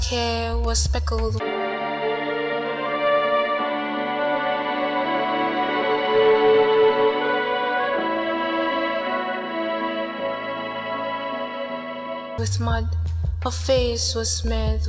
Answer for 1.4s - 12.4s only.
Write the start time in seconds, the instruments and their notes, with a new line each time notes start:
Already playing: double bass section D2, cello section D3, grand piano A#3, violin section D5 F5 A#5
1.46 grand piano D2, viola section G4
1.81 grand piano D3
2.02 viola section A4
2.16 grand piano D4, viola section A#4
2.52 grand piano A#3
2.72 viola section C5
2.88 grand piano D3, viola section D5
3.24 grand piano A#3
3.59 grand piano D2, double bass section D2, cello section D3, viola section D4, violin section C#5 F#5 B5
3.96 grand piano B3
4.32 grand piano C#4
4.68 grand piano B3
5.04 grand piano D3, viola section E4
5.41 grand piano B3
5.60 viola section F#4
5.77 grand piano D2, viola section A4
6.15 grand piano D3
6.51 grand piano C#4
6.88 grand piano B3
7.24 grand piano D3, viola section B4
7.62 grand piano B3
7.80 viola section C#5
7.96 double bass section A1, grand piano A1, cello section A2, viola section E4, violin section C#5 E5 B5
8.33 grand piano B3
8.70 grand piano C#4
9.06 grand piano B3, viola section F#4
9.43 grand piano E2, viola section E4, violin section C#5 E5 B5
9.80 grand piano B3
10.17 grand piano A1, viola section C#4, violin section C#5 E5 B5
10.56 grand piano E2
10.94 grand piano C#4
11.32 grand piano B3
11.69 grand piano E2
12.07 grand piano B3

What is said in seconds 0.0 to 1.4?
hair was speckled